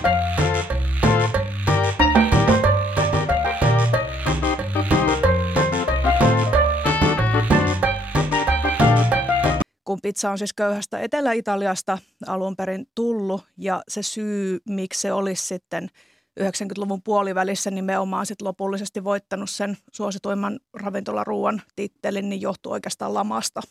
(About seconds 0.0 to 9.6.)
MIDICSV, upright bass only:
0, 0, Header, 1, 2, 480
1, 0, Start_track
1, 0, Key_signature, -2, "minor"
1, 0, Tempo, 323625
1, 85, Time_signature, 4, 2, 24, 8
1, 14271, End_track
2, 0, Start_track
2, 0, Title_t, "Upright bass"
2, 0, Program_c, 0, 32
2, 80, Note_on_c, 0, 41, 94
2, 848, Note_off_c, 0, 41, 0
2, 1041, Note_on_c, 0, 36, 82
2, 1425, Note_off_c, 0, 36, 0
2, 1519, Note_on_c, 0, 45, 98
2, 1904, Note_off_c, 0, 45, 0
2, 1998, Note_on_c, 0, 43, 100
2, 2766, Note_off_c, 0, 43, 0
2, 2952, Note_on_c, 0, 38, 94
2, 3339, Note_off_c, 0, 38, 0
2, 3436, Note_on_c, 0, 45, 87
2, 3654, Note_off_c, 0, 45, 0
2, 3678, Note_on_c, 0, 43, 83
2, 3894, Note_off_c, 0, 43, 0
2, 3919, Note_on_c, 0, 43, 83
2, 4687, Note_off_c, 0, 43, 0
2, 4881, Note_on_c, 0, 38, 84
2, 5264, Note_off_c, 0, 38, 0
2, 5357, Note_on_c, 0, 46, 88
2, 5742, Note_off_c, 0, 46, 0
2, 5838, Note_on_c, 0, 36, 88
2, 6607, Note_off_c, 0, 36, 0
2, 6797, Note_on_c, 0, 43, 82
2, 7182, Note_off_c, 0, 43, 0
2, 7281, Note_on_c, 0, 36, 83
2, 7665, Note_off_c, 0, 36, 0
2, 7763, Note_on_c, 0, 41, 91
2, 8531, Note_off_c, 0, 41, 0
2, 8723, Note_on_c, 0, 36, 83
2, 9107, Note_off_c, 0, 36, 0
2, 9212, Note_on_c, 0, 45, 94
2, 9592, Note_off_c, 0, 45, 0
2, 9685, Note_on_c, 0, 38, 88
2, 10453, Note_off_c, 0, 38, 0
2, 10644, Note_on_c, 0, 33, 87
2, 11028, Note_off_c, 0, 33, 0
2, 11127, Note_on_c, 0, 42, 90
2, 11510, Note_off_c, 0, 42, 0
2, 11604, Note_on_c, 0, 31, 87
2, 12372, Note_off_c, 0, 31, 0
2, 12566, Note_on_c, 0, 38, 82
2, 12949, Note_off_c, 0, 38, 0
2, 13056, Note_on_c, 0, 34, 90
2, 13435, Note_off_c, 0, 34, 0
2, 13530, Note_on_c, 0, 36, 92
2, 14271, Note_off_c, 0, 36, 0
2, 14271, End_track
0, 0, End_of_file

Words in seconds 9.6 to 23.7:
kun pizza on siis köyhästä Etelä-Italiasta alun perin tullut ja se syy, miksi se olisi sitten 90-luvun puolivälissä nimenomaan sit lopullisesti voittanut sen suosituimman ravintolaruuan tittelin, niin johtuu oikeastaan lamasta